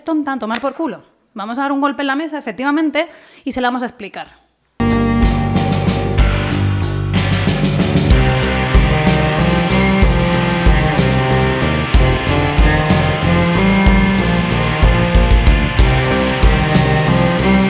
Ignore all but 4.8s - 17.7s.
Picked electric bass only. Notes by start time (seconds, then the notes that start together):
4.91 G1
5.23 G1
5.56 G1
5.87 G1
6.19 G1
6.51 G1
6.82 G1
7.47 G1
7.79 D2
8.10 C2
8.43 C2
8.74 C2
9.06 C2
9.38 C2
9.70 C2
10.03 C2
10.34 C2
10.66 C2
10.97 C2
11.31 C2
11.62 D#2
11.94 F1
12.27 F1
12.59 F1
12.91 F1
13.23 F1
13.55 A1
13.87 A#1
14.18 A#1
14.51 A#1
14.83 A#1
15.15 A#1
15.47 D2
15.79 C2
16.11 C2
16.43 C2
16.75 C2
17.07 C2
17.39 C2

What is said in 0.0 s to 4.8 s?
tonta, tomar por culo. Vamos a dar un golpe en la mesa, efectivamente, y se la vamos a explicar